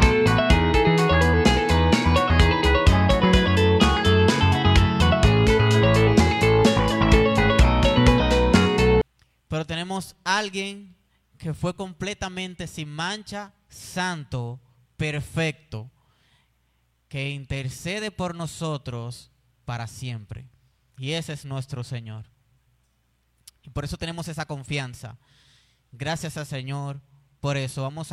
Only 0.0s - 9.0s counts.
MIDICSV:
0, 0, Header, 1, 5, 480
1, 0, Start_track
1, 0, Tempo, 473186
1, 516, Time_signature, 5, 2, 24, 8
1, 9146, End_track
2, 0, Start_track
2, 0, Title_t, "Clean electric guitar"
2, 0, Program_c, 0, 27
2, 18, Note_on_c, 0, 69, 62
2, 261, Note_off_c, 0, 69, 0
2, 261, Note_on_c, 0, 71, 67
2, 389, Note_off_c, 0, 71, 0
2, 390, Note_on_c, 0, 76, 68
2, 508, Note_on_c, 0, 68, 80
2, 513, Note_off_c, 0, 76, 0
2, 750, Note_off_c, 0, 68, 0
2, 754, Note_on_c, 0, 69, 67
2, 861, Note_off_c, 0, 69, 0
2, 865, Note_on_c, 0, 68, 57
2, 1110, Note_off_c, 0, 68, 0
2, 1110, Note_on_c, 0, 73, 57
2, 1227, Note_on_c, 0, 71, 62
2, 1233, Note_off_c, 0, 73, 0
2, 1355, Note_off_c, 0, 71, 0
2, 1355, Note_on_c, 0, 69, 58
2, 1475, Note_off_c, 0, 69, 0
2, 1481, Note_on_c, 0, 68, 72
2, 1593, Note_off_c, 0, 68, 0
2, 1593, Note_on_c, 0, 69, 55
2, 1720, Note_off_c, 0, 69, 0
2, 1720, Note_on_c, 0, 71, 59
2, 1955, Note_off_c, 0, 71, 0
2, 1955, Note_on_c, 0, 73, 75
2, 2074, Note_off_c, 0, 73, 0
2, 2074, Note_on_c, 0, 71, 61
2, 2190, Note_on_c, 0, 73, 66
2, 2195, Note_off_c, 0, 71, 0
2, 2309, Note_off_c, 0, 73, 0
2, 2309, Note_on_c, 0, 75, 63
2, 2429, Note_on_c, 0, 68, 71
2, 2433, Note_off_c, 0, 75, 0
2, 2547, Note_off_c, 0, 68, 0
2, 2547, Note_on_c, 0, 71, 67
2, 2665, Note_off_c, 0, 71, 0
2, 2669, Note_on_c, 0, 68, 72
2, 2787, Note_on_c, 0, 73, 65
2, 2793, Note_off_c, 0, 68, 0
2, 2906, Note_off_c, 0, 73, 0
2, 2906, Note_on_c, 0, 75, 81
2, 3134, Note_off_c, 0, 75, 0
2, 3138, Note_on_c, 0, 73, 67
2, 3259, Note_off_c, 0, 73, 0
2, 3263, Note_on_c, 0, 71, 54
2, 3369, Note_off_c, 0, 71, 0
2, 3381, Note_on_c, 0, 71, 76
2, 3507, Note_off_c, 0, 71, 0
2, 3507, Note_on_c, 0, 73, 59
2, 3619, Note_off_c, 0, 73, 0
2, 3623, Note_on_c, 0, 69, 65
2, 3852, Note_off_c, 0, 69, 0
2, 3857, Note_on_c, 0, 68, 69
2, 4100, Note_off_c, 0, 68, 0
2, 4104, Note_on_c, 0, 69, 67
2, 4345, Note_off_c, 0, 69, 0
2, 4345, Note_on_c, 0, 71, 74
2, 4467, Note_off_c, 0, 71, 0
2, 4471, Note_on_c, 0, 69, 56
2, 4586, Note_off_c, 0, 69, 0
2, 4586, Note_on_c, 0, 66, 66
2, 4709, Note_off_c, 0, 66, 0
2, 4714, Note_on_c, 0, 68, 60
2, 4838, Note_off_c, 0, 68, 0
2, 4838, Note_on_c, 0, 69, 72
2, 5075, Note_off_c, 0, 69, 0
2, 5075, Note_on_c, 0, 71, 79
2, 5192, Note_off_c, 0, 71, 0
2, 5196, Note_on_c, 0, 76, 59
2, 5314, Note_on_c, 0, 68, 83
2, 5316, Note_off_c, 0, 76, 0
2, 5555, Note_off_c, 0, 68, 0
2, 5561, Note_on_c, 0, 69, 63
2, 5673, Note_off_c, 0, 69, 0
2, 5677, Note_on_c, 0, 68, 61
2, 5917, Note_off_c, 0, 68, 0
2, 5919, Note_on_c, 0, 73, 69
2, 6038, Note_off_c, 0, 73, 0
2, 6047, Note_on_c, 0, 69, 73
2, 6158, Note_off_c, 0, 69, 0
2, 6158, Note_on_c, 0, 68, 60
2, 6282, Note_off_c, 0, 68, 0
2, 6282, Note_on_c, 0, 66, 74
2, 6404, Note_off_c, 0, 66, 0
2, 6404, Note_on_c, 0, 68, 64
2, 6517, Note_off_c, 0, 68, 0
2, 6521, Note_on_c, 0, 69, 63
2, 6759, Note_off_c, 0, 69, 0
2, 6761, Note_on_c, 0, 73, 76
2, 6891, Note_off_c, 0, 73, 0
2, 6891, Note_on_c, 0, 71, 66
2, 7005, Note_off_c, 0, 71, 0
2, 7005, Note_on_c, 0, 73, 72
2, 7120, Note_off_c, 0, 73, 0
2, 7120, Note_on_c, 0, 76, 63
2, 7237, Note_on_c, 0, 69, 69
2, 7238, Note_off_c, 0, 76, 0
2, 7357, Note_off_c, 0, 69, 0
2, 7361, Note_on_c, 0, 73, 65
2, 7479, Note_off_c, 0, 73, 0
2, 7487, Note_on_c, 0, 68, 72
2, 7602, Note_off_c, 0, 68, 0
2, 7606, Note_on_c, 0, 73, 68
2, 7719, Note_off_c, 0, 73, 0
2, 7719, Note_on_c, 0, 75, 83
2, 7958, Note_off_c, 0, 75, 0
2, 7963, Note_on_c, 0, 73, 69
2, 8075, Note_on_c, 0, 71, 54
2, 8080, Note_off_c, 0, 73, 0
2, 8182, Note_off_c, 0, 71, 0
2, 8194, Note_on_c, 0, 71, 70
2, 8315, Note_off_c, 0, 71, 0
2, 8316, Note_on_c, 0, 75, 63
2, 8435, Note_on_c, 0, 71, 72
2, 8437, Note_off_c, 0, 75, 0
2, 8669, Note_off_c, 0, 71, 0
2, 8673, Note_on_c, 0, 68, 71
2, 8909, Note_off_c, 0, 68, 0
2, 8913, Note_on_c, 0, 69, 67
2, 9146, Note_off_c, 0, 69, 0
2, 9146, End_track
3, 0, Start_track
3, 0, Title_t, "Clean electric guitar"
3, 0, Program_c, 1, 27
3, 0, Note_on_c, 1, 54, 56
3, 0, Note_on_c, 1, 63, 43
3, 0, Note_on_c, 1, 66, 51
3, 13, Note_on_c, 1, 47, 69
3, 24, Note_on_c, 1, 57, 54
3, 269, Note_off_c, 1, 66, 0
3, 281, Note_on_c, 1, 66, 60
3, 495, Note_off_c, 1, 54, 0
3, 498, Note_off_c, 1, 63, 0
3, 501, Note_on_c, 1, 52, 61
3, 505, Note_off_c, 1, 47, 0
3, 510, Note_off_c, 1, 57, 0
3, 510, Note_on_c, 1, 63, 55
3, 518, Note_off_c, 1, 66, 0
3, 759, Note_on_c, 1, 68, 47
3, 995, Note_off_c, 1, 68, 0
3, 999, Note_on_c, 1, 66, 65
3, 1143, Note_off_c, 1, 66, 0
3, 1143, Note_on_c, 1, 68, 54
3, 1237, Note_on_c, 1, 59, 53
3, 1466, Note_off_c, 1, 68, 0
3, 1478, Note_on_c, 1, 68, 51
3, 1713, Note_off_c, 1, 63, 0
3, 1732, Note_on_c, 1, 63, 48
3, 1959, Note_on_c, 1, 47, 55
3, 2201, Note_off_c, 1, 68, 0
3, 2205, Note_on_c, 1, 66, 57
3, 2333, Note_off_c, 1, 66, 0
3, 2333, Note_on_c, 1, 68, 55
3, 2435, Note_off_c, 1, 63, 0
3, 2437, Note_off_c, 1, 47, 0
3, 2440, Note_off_c, 1, 52, 0
3, 2444, Note_on_c, 1, 52, 59
3, 2451, Note_on_c, 1, 63, 43
3, 2684, Note_off_c, 1, 68, 0
3, 2693, Note_on_c, 1, 71, 56
3, 2888, Note_off_c, 1, 59, 0
3, 2892, Note_off_c, 1, 63, 0
3, 2896, Note_off_c, 1, 71, 0
3, 2936, Note_on_c, 1, 42, 60
3, 2941, Note_off_c, 1, 52, 0
3, 2945, Note_on_c, 1, 54, 54
3, 2953, Note_on_c, 1, 57, 49
3, 2961, Note_on_c, 1, 64, 50
3, 2967, Note_on_c, 1, 68, 51
3, 3174, Note_off_c, 1, 68, 0
3, 3179, Note_on_c, 1, 66, 48
3, 3288, Note_off_c, 1, 66, 0
3, 3288, Note_on_c, 1, 68, 42
3, 3406, Note_off_c, 1, 64, 0
3, 3410, Note_on_c, 1, 64, 58
3, 3638, Note_off_c, 1, 54, 0
3, 3650, Note_on_c, 1, 54, 48
3, 3882, Note_off_c, 1, 68, 0
3, 3890, Note_on_c, 1, 66, 56
3, 4024, Note_off_c, 1, 66, 0
3, 4024, Note_on_c, 1, 68, 40
3, 4129, Note_off_c, 1, 57, 0
3, 4133, Note_on_c, 1, 57, 51
3, 4377, Note_on_c, 1, 49, 62
3, 4601, Note_off_c, 1, 64, 0
3, 4613, Note_on_c, 1, 64, 57
3, 4826, Note_off_c, 1, 42, 0
3, 4838, Note_on_c, 1, 42, 67
3, 4847, Note_off_c, 1, 57, 0
3, 4851, Note_on_c, 1, 57, 54
3, 5090, Note_off_c, 1, 68, 0
3, 5094, Note_on_c, 1, 66, 58
3, 5294, Note_off_c, 1, 54, 0
3, 5296, Note_off_c, 1, 64, 0
3, 5298, Note_off_c, 1, 49, 0
3, 5312, Note_off_c, 1, 42, 0
3, 5316, Note_on_c, 1, 45, 57
3, 5320, Note_off_c, 1, 57, 0
3, 5324, Note_on_c, 1, 61, 54
3, 5325, Note_off_c, 1, 66, 0
3, 5578, Note_on_c, 1, 71, 50
3, 5827, Note_on_c, 1, 64, 60
3, 6057, Note_on_c, 1, 52, 57
3, 6285, Note_off_c, 1, 71, 0
3, 6289, Note_on_c, 1, 68, 55
3, 6510, Note_off_c, 1, 61, 0
3, 6522, Note_on_c, 1, 61, 47
3, 6749, Note_off_c, 1, 45, 0
3, 6761, Note_on_c, 1, 45, 59
3, 7009, Note_off_c, 1, 64, 0
3, 7021, Note_on_c, 1, 64, 55
3, 7222, Note_off_c, 1, 45, 0
3, 7231, Note_off_c, 1, 61, 0
3, 7234, Note_on_c, 1, 45, 72
3, 7243, Note_on_c, 1, 61, 55
3, 7483, Note_off_c, 1, 68, 0
3, 7489, Note_on_c, 1, 71, 61
3, 7687, Note_off_c, 1, 45, 0
3, 7691, Note_off_c, 1, 61, 0
3, 7694, Note_off_c, 1, 71, 0
3, 7700, Note_off_c, 1, 64, 0
3, 7727, Note_off_c, 1, 52, 0
3, 7731, Note_on_c, 1, 47, 64
3, 7740, Note_on_c, 1, 57, 52
3, 7741, Note_on_c, 1, 54, 45
3, 7748, Note_on_c, 1, 63, 53
3, 7758, Note_on_c, 1, 69, 56
3, 7948, Note_off_c, 1, 69, 0
3, 7960, Note_on_c, 1, 69, 52
3, 8182, Note_off_c, 1, 63, 0
3, 8186, Note_on_c, 1, 61, 60
3, 8298, Note_off_c, 1, 61, 0
3, 8298, Note_on_c, 1, 63, 54
3, 8409, Note_off_c, 1, 54, 0
3, 8421, Note_on_c, 1, 54, 61
3, 8666, Note_off_c, 1, 69, 0
3, 8670, Note_on_c, 1, 66, 55
3, 8890, Note_off_c, 1, 57, 0
3, 8902, Note_on_c, 1, 57, 49
3, 9146, Note_off_c, 1, 47, 0
3, 9146, Note_off_c, 1, 54, 0
3, 9146, Note_off_c, 1, 57, 0
3, 9146, Note_off_c, 1, 63, 0
3, 9146, Note_off_c, 1, 66, 0
3, 9146, End_track
4, 0, Start_track
4, 0, Title_t, "Picked electric bass"
4, 0, Program_c, 2, 34
4, 261, Note_on_c, 2, 33, 77
4, 363, Note_off_c, 2, 33, 0
4, 513, Note_on_c, 2, 40, 68
4, 705, Note_off_c, 2, 40, 0
4, 878, Note_on_c, 2, 52, 64
4, 1068, Note_off_c, 2, 52, 0
4, 1120, Note_on_c, 2, 40, 64
4, 1405, Note_off_c, 2, 40, 0
4, 1487, Note_on_c, 2, 35, 75
4, 1578, Note_off_c, 2, 35, 0
4, 1723, Note_on_c, 2, 40, 69
4, 1911, Note_off_c, 2, 40, 0
4, 2086, Note_on_c, 2, 40, 76
4, 2177, Note_off_c, 2, 40, 0
4, 2329, Note_on_c, 2, 40, 77
4, 2514, Note_off_c, 2, 40, 0
4, 2681, Note_on_c, 2, 37, 77
4, 2774, Note_off_c, 2, 37, 0
4, 2909, Note_on_c, 2, 42, 75
4, 3103, Note_off_c, 2, 42, 0
4, 3277, Note_on_c, 2, 54, 72
4, 3467, Note_off_c, 2, 54, 0
4, 3515, Note_on_c, 2, 42, 68
4, 3802, Note_off_c, 2, 42, 0
4, 3882, Note_on_c, 2, 37, 80
4, 3975, Note_off_c, 2, 37, 0
4, 4116, Note_on_c, 2, 42, 70
4, 4307, Note_off_c, 2, 42, 0
4, 4483, Note_on_c, 2, 42, 74
4, 4576, Note_off_c, 2, 42, 0
4, 4717, Note_on_c, 2, 42, 79
4, 4907, Note_off_c, 2, 42, 0
4, 5071, Note_on_c, 2, 40, 76
4, 5168, Note_off_c, 2, 40, 0
4, 5307, Note_on_c, 2, 33, 75
4, 5502, Note_off_c, 2, 33, 0
4, 5672, Note_on_c, 2, 45, 66
4, 5864, Note_off_c, 2, 45, 0
4, 5903, Note_on_c, 2, 33, 74
4, 6195, Note_off_c, 2, 33, 0
4, 6273, Note_on_c, 2, 40, 77
4, 6370, Note_off_c, 2, 40, 0
4, 6509, Note_on_c, 2, 33, 65
4, 6703, Note_off_c, 2, 33, 0
4, 6861, Note_on_c, 2, 33, 83
4, 6963, Note_off_c, 2, 33, 0
4, 7109, Note_on_c, 2, 33, 88
4, 7303, Note_off_c, 2, 33, 0
4, 7478, Note_on_c, 2, 32, 83
4, 7573, Note_off_c, 2, 32, 0
4, 7699, Note_on_c, 2, 35, 75
4, 7897, Note_off_c, 2, 35, 0
4, 8087, Note_on_c, 2, 47, 73
4, 8274, Note_off_c, 2, 47, 0
4, 8315, Note_on_c, 2, 35, 75
4, 8602, Note_off_c, 2, 35, 0
4, 8665, Note_on_c, 2, 42, 84
4, 8765, Note_off_c, 2, 42, 0
4, 8906, Note_on_c, 2, 35, 70
4, 9101, Note_off_c, 2, 35, 0
4, 9146, End_track
5, 0, Start_track
5, 0, Title_t, "Drums"
5, 23, Note_on_c, 9, 42, 80
5, 25, Note_on_c, 9, 36, 109
5, 26, Note_on_c, 9, 38, 34
5, 125, Note_off_c, 9, 42, 0
5, 126, Note_off_c, 9, 36, 0
5, 128, Note_off_c, 9, 38, 0
5, 271, Note_on_c, 9, 42, 58
5, 373, Note_off_c, 9, 42, 0
5, 509, Note_on_c, 9, 36, 104
5, 509, Note_on_c, 9, 42, 70
5, 610, Note_off_c, 9, 42, 0
5, 611, Note_off_c, 9, 36, 0
5, 751, Note_on_c, 9, 36, 60
5, 752, Note_on_c, 9, 42, 52
5, 852, Note_off_c, 9, 36, 0
5, 853, Note_off_c, 9, 42, 0
5, 990, Note_on_c, 9, 42, 73
5, 1092, Note_off_c, 9, 42, 0
5, 1234, Note_on_c, 9, 42, 54
5, 1336, Note_off_c, 9, 42, 0
5, 1473, Note_on_c, 9, 42, 77
5, 1476, Note_on_c, 9, 38, 98
5, 1575, Note_off_c, 9, 42, 0
5, 1578, Note_off_c, 9, 38, 0
5, 1712, Note_on_c, 9, 42, 60
5, 1813, Note_off_c, 9, 42, 0
5, 1952, Note_on_c, 9, 42, 81
5, 1955, Note_on_c, 9, 38, 98
5, 2054, Note_off_c, 9, 42, 0
5, 2057, Note_off_c, 9, 38, 0
5, 2195, Note_on_c, 9, 42, 53
5, 2297, Note_off_c, 9, 42, 0
5, 2430, Note_on_c, 9, 36, 97
5, 2437, Note_on_c, 9, 42, 85
5, 2532, Note_off_c, 9, 36, 0
5, 2539, Note_off_c, 9, 42, 0
5, 2675, Note_on_c, 9, 42, 58
5, 2777, Note_off_c, 9, 42, 0
5, 2909, Note_on_c, 9, 36, 103
5, 2909, Note_on_c, 9, 42, 82
5, 3010, Note_off_c, 9, 36, 0
5, 3011, Note_off_c, 9, 42, 0
5, 3147, Note_on_c, 9, 36, 59
5, 3150, Note_on_c, 9, 42, 54
5, 3248, Note_off_c, 9, 36, 0
5, 3251, Note_off_c, 9, 42, 0
5, 3381, Note_on_c, 9, 42, 70
5, 3384, Note_on_c, 9, 36, 99
5, 3384, Note_on_c, 9, 38, 28
5, 3482, Note_off_c, 9, 42, 0
5, 3485, Note_off_c, 9, 36, 0
5, 3485, Note_off_c, 9, 38, 0
5, 3620, Note_on_c, 9, 42, 55
5, 3721, Note_off_c, 9, 42, 0
5, 3866, Note_on_c, 9, 42, 72
5, 3870, Note_on_c, 9, 38, 102
5, 3968, Note_off_c, 9, 42, 0
5, 3971, Note_off_c, 9, 38, 0
5, 4105, Note_on_c, 9, 42, 54
5, 4207, Note_off_c, 9, 42, 0
5, 4344, Note_on_c, 9, 42, 74
5, 4347, Note_on_c, 9, 38, 88
5, 4445, Note_off_c, 9, 42, 0
5, 4448, Note_off_c, 9, 38, 0
5, 4586, Note_on_c, 9, 42, 49
5, 4688, Note_off_c, 9, 42, 0
5, 4825, Note_on_c, 9, 36, 95
5, 4827, Note_on_c, 9, 42, 77
5, 4926, Note_off_c, 9, 36, 0
5, 4928, Note_off_c, 9, 42, 0
5, 5072, Note_on_c, 9, 42, 58
5, 5174, Note_off_c, 9, 42, 0
5, 5306, Note_on_c, 9, 36, 94
5, 5308, Note_on_c, 9, 42, 76
5, 5407, Note_off_c, 9, 36, 0
5, 5409, Note_off_c, 9, 42, 0
5, 5545, Note_on_c, 9, 36, 59
5, 5547, Note_on_c, 9, 42, 57
5, 5550, Note_on_c, 9, 38, 31
5, 5647, Note_off_c, 9, 36, 0
5, 5648, Note_off_c, 9, 42, 0
5, 5651, Note_off_c, 9, 38, 0
5, 5789, Note_on_c, 9, 42, 71
5, 5891, Note_off_c, 9, 42, 0
5, 6029, Note_on_c, 9, 42, 57
5, 6130, Note_off_c, 9, 42, 0
5, 6262, Note_on_c, 9, 42, 77
5, 6265, Note_on_c, 9, 38, 98
5, 6364, Note_off_c, 9, 42, 0
5, 6367, Note_off_c, 9, 38, 0
5, 6501, Note_on_c, 9, 42, 61
5, 6603, Note_off_c, 9, 42, 0
5, 6742, Note_on_c, 9, 42, 87
5, 6745, Note_on_c, 9, 38, 106
5, 6844, Note_off_c, 9, 42, 0
5, 6847, Note_off_c, 9, 38, 0
5, 6978, Note_on_c, 9, 42, 55
5, 7079, Note_off_c, 9, 42, 0
5, 7219, Note_on_c, 9, 42, 74
5, 7222, Note_on_c, 9, 36, 99
5, 7320, Note_off_c, 9, 42, 0
5, 7323, Note_off_c, 9, 36, 0
5, 7460, Note_on_c, 9, 42, 59
5, 7562, Note_off_c, 9, 42, 0
5, 7695, Note_on_c, 9, 42, 77
5, 7701, Note_on_c, 9, 36, 103
5, 7797, Note_off_c, 9, 42, 0
5, 7803, Note_off_c, 9, 36, 0
5, 7940, Note_on_c, 9, 42, 49
5, 7941, Note_on_c, 9, 36, 57
5, 7943, Note_on_c, 9, 38, 32
5, 8041, Note_off_c, 9, 42, 0
5, 8042, Note_off_c, 9, 36, 0
5, 8044, Note_off_c, 9, 38, 0
5, 8181, Note_on_c, 9, 36, 94
5, 8182, Note_on_c, 9, 42, 68
5, 8283, Note_off_c, 9, 36, 0
5, 8283, Note_off_c, 9, 42, 0
5, 8425, Note_on_c, 9, 42, 52
5, 8428, Note_on_c, 9, 38, 31
5, 8527, Note_off_c, 9, 42, 0
5, 8530, Note_off_c, 9, 38, 0
5, 8658, Note_on_c, 9, 42, 70
5, 8661, Note_on_c, 9, 38, 102
5, 8760, Note_off_c, 9, 42, 0
5, 8763, Note_off_c, 9, 38, 0
5, 8906, Note_on_c, 9, 42, 59
5, 9008, Note_off_c, 9, 42, 0
5, 9146, End_track
0, 0, End_of_file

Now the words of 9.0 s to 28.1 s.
Pero tenemos alguien que fue completamente sin mancha santo, perfecto, que intercede por nosotros para siempre. Y ese es nuestro Señor. Y por eso tenemos esa confianza. Gracias al Señor. Por eso vamos